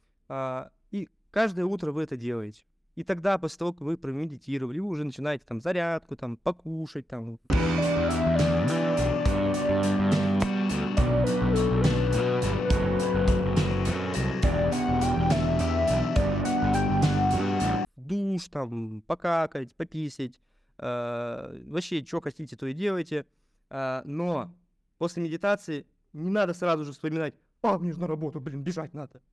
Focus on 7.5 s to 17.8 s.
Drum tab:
CC |x-----|------|------|------|
HH |-xxxxx|xxxxxx|xxxxxx|xxxxxx|
SD |---o--|---o--|---o--|---o--|
BD |o-----|o-----|o-----|o-o---|

CC |------|------|
HH |xxxxxx|xxxxxx|
SD |---o--|---o--|
BD |o-----|o-----|